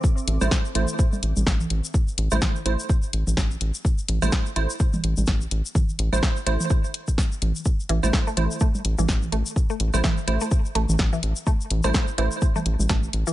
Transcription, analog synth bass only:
X:1
M:4/4
L:1/16
Q:"Swing 16ths" 1/4=126
K:Am
V:1 name="Analog synth bass" clef=bass
z2 A,,, A,,, z2 A,,, z3 A,,, A,,, A,,,2 A,,, z | z2 A,,, A,,, z2 A,,, z3 A,,, A,,, A,,,2 A,,, z | z2 A,,, A,,, z2 A,,, z3 A,,, A,,, A,,,2 A,,, z | z2 A,,, A,,, z2 A,,, z6 z A,,, z |
z2 A,,, A,,, z2 A,,, z3 A,,, A,,, A,,,2 A,,, z | z2 A,,, A,,, z2 A,,, z3 A,,, A,,, z2 A,,, z | z2 A,,, A,,, z2 A,,, z3 A,,, A,,, A,,,2 A,,, z |]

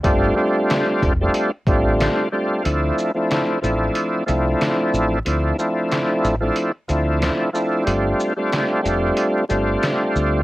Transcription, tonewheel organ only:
X:1
M:4/4
L:1/16
Q:"Swing 16ths" 1/4=92
K:Dm
V:1 name="Tonewheel organ"
[G,A,CDF]2 [G,A,CDF]4- [G,A,CDF] [G,A,CDF]2 z [G,A,CDF]4 [G,A,CDF]2 | [F,A,CDE]3 [F,A,CDE]3 [F,A,CDE]4 [F,A,CDE]6 | [F,A,CDE]2 [F,A,CDE]4- [F,A,CDE] [F,A,CDE]2 z [F,A,CDE]4 [F,A,CDE]2 | [G,A,CDF]3 [G,A,CDF]3 [G,A,CDF]4 [G,A,CDF]6 |]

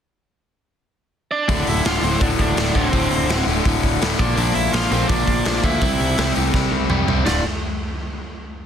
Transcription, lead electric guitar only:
X:1
M:4/4
L:1/8
Q:1/4=166
K:Dm
V:1 name="Lead electric guitar"
z6 z [Dd]- | [Dd] [Ee] [Ff] [Cc] [Dd] [Dd]2 [Cc]- | [Cc]3 z4 [Dd]- | [Dd] [Ee] [Ff] [Cc] [Dd] [Dd]2 [Ee]- |
[Ee]3 z4 z | d z6 z |]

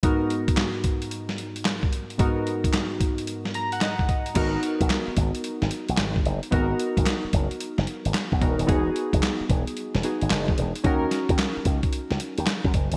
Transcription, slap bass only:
X:1
M:4/4
L:1/16
Q:"Swing 16ths" 1/4=111
K:G#m
V:1 name="Slap bass" clef=bass
z16 | z16 | G,,,2 z B,,, z2 G,,, z2 G,,, z B,,, G,,,2 F,,, z | G,,,2 z G,,, z2 F,,, z2 F,,, z G,,, z B,,, E,,, D,,, |
E,,,2 z F,,, z2 E,,, z2 E,,, z G,,, F,,,2 E,,, z | D,,2 z D,, z2 C,, z2 C,, z D,, z F,, F,,, =G,,, |]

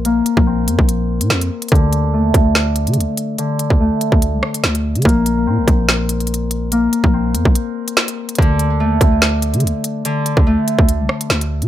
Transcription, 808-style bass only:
X:1
M:4/4
L:1/16
Q:1/4=144
K:Bb
V:1 name="808-style bass" clef=bass
B,,,2 z B,,,3 F,, B,,,4 B,, F,,2 z2 | D,,4 E,,2 D,,4- D,, D, D,, z3 | z3 D,,2 z2 D,,2 C,, z2 D,,3 D, | B,,,4 B,, B,,, B,,,8- B,,,2- |
B,,,2 z B,,,3 F,, B,,, z8 | D,,4 E,,2 D,,4- D,, D, D,, z3 | z3 D,,2 z2 D,,2 C,, z2 D,,3 D, |]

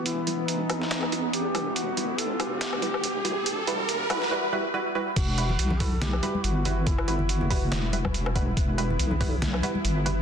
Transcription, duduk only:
X:1
M:4/4
L:1/8
Q:"Swing 16ths" 1/4=141
K:Em
V:1 name="Duduk"
E2 ^D4 G2 | F2 A G4- G- | G4 z4 | F3 A G2 F2 |
E2 F3 z3 | z8 |]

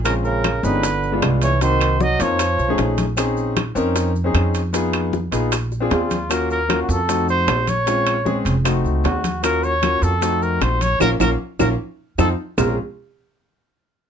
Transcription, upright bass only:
X:1
M:4/4
L:1/8
Q:1/4=153
K:Bbm
V:1 name="Upright bass" clef=bass
B,,,3 =G,,,3 C,,2- | C,,3 F,,2 _C,, B,,,2- | B,,,3 F,,3 F,,2- | F,,3 B,,,3 E,,2- |
E,,3 F,,3 B,,,2- | B,,,3 F,,,2 D,, E,,2- | E,,3 F,,3 B,,,2 | B,,, B,,, z B,,, z2 F,, z |
B,,, z6 z |]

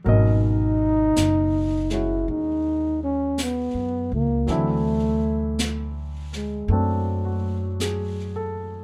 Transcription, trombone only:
X:1
M:4/4
L:1/16
Q:"Swing" 1/4=54
K:G#m
V:1 name="Trombone"
D6 E2 D2 C2 B,2 A,2 | =A,4- A, z G,2 F,6 z2 |]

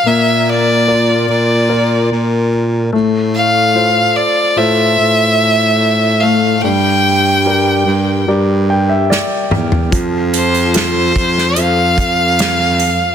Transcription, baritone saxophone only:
X:1
M:4/4
L:1/8
Q:1/4=73
K:F
V:1 name="Baritone saxophone" clef=bass
B,,3 B,,2 B,,2 A,,- | A,,2 z A,, A,,4 | G,,3 G,, G,,2 z E,, | F,,3 F,, F,,4 |]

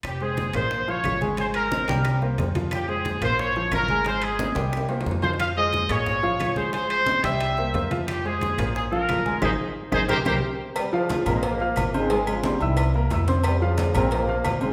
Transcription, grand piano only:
X:1
M:4/4
L:1/8
Q:1/4=179
K:Fm
V:1 name="Grand piano"
z [A,Ac]2 [B,Bc]2 [F,Ff]2 [A,Aa] | [A,Aa]2 [Cce] [G,Gg]2 [B,Bc] [B,Bc] [F,Ff]- | [F,Ff] [A,Ac]2 [B,Bc]2 [F,Ff]2 [A,Aa] | [A,Aa]2 [Cce] [G,Gg]2 [B,Bc] [B,Bc] [F,Ff]- |
[F,Ff] [A,Ac]2 [B,AB]2 [F,Ff]2 [A,Aa] | [A,Aa]2 [Cce] [G,Gg]2 [B,Bc] [B,Bc] [F,Ff]- | [F,Ff] [A,Ac]2 [B,Bc]2 [F,Ff]2 [A,Aa] | [EAc] z2 [EAc] [GBc] [GBc] z2 |
z [F,Ff]2 [B,Bb]2 [Fff']2 [Ccc'] | [A,Aa]2 [Ccc'] [=E=e=e']2 [B,Bb] [Eee'] [Ccc']- | [Ccc'] [F,Ff]2 [B,Bb]2 [Fff']2 [Ccc'] |]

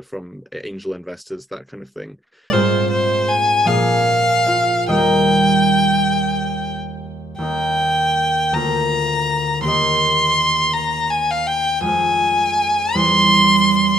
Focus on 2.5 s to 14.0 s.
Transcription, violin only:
X:1
M:6/8
L:1/16
Q:3/8=53
K:Eb
V:1 name="Violin"
c2 c2 a2 f6 | g8- g z3 | g6 b6 | c'6 b2 a f g2 |
a6 c'6 |]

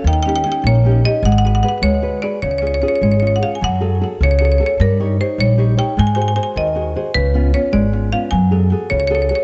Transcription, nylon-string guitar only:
X:1
M:6/8
L:1/8
Q:3/8=101
K:F#m
V:1 name="Nylon-string guitar"
^D, [C^D=G] [CDG] ^A, [CDG] [CDG] | G, [FGB] [FGB] G, [FGB] [FGB] | C, [C^EG] [CEG] G, [CEG] [CEG] | F, [FGA] [FGA] C, [FGA] [FGA] |
=G, [^D=Gc] [DGc] G, [DGc] [DGc] | G, [FG^B] [FGB] ^D, [FGB] [FGB] | C, [B,C^E] [B,CE] G, [B,CE] [B,CE] | F, [FGA] [FGA] C, [FGA] [FGA] |]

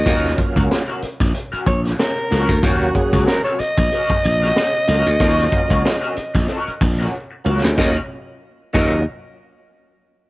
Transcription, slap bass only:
X:1
M:4/4
L:1/16
Q:"Swing 16ths" 1/4=93
K:Ebm
V:1 name="Slap bass" clef=bass
E,,2 z D,, z3 B,,, z2 B,,,2 z2 D,, =D,, | E,,2 z D,, z3 B,,, z2 B,,,2 z2 D,, =D,, | E,,2 z D,, z3 B,,, z2 B,,,2 z2 D,, =D,, | E,, z4 z E,,2 z8 |]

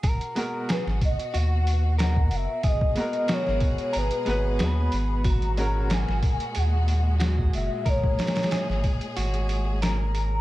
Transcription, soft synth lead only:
X:1
M:4/4
L:1/8
Q:"Swing 16ths" 1/4=92
K:G#m
V:1 name="Soft synth lead"
z2 B d f2 f e | d2 c2 B2 b2 | a2 g2 f2 z e | c3 z3 a2 |]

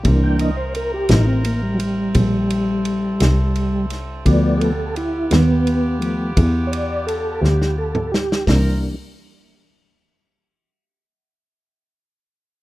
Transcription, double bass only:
X:1
M:12/8
L:1/8
Q:3/8=57
K:Gdor
V:1 name="Double bass" clef=bass
C,,3 A,,,3 B,,,3 C,,3 | D,,3 _E,,3 =E,,3 D,,3 | C,, z8 z3 |]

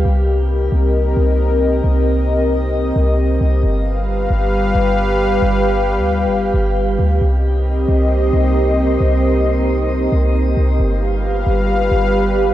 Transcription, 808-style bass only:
X:1
M:4/4
L:1/16
Q:1/4=134
K:Cm
V:1 name="808-style bass" clef=bass
C,,6 C,,4 C,,6 | C,,8- C,,2 C,,4 C,,2 | G,,,6 G,,,4 G,,,6 | G,,,4- G,,, D,,2- D,,/2 G,,,2- G,,,/2 G,,,4 D,,2 |
C,,6 C,,4 C,,6 | C,,8- C,,2 C,,4 C,,2 | G,,,6 G,,,4 G,,,6 |]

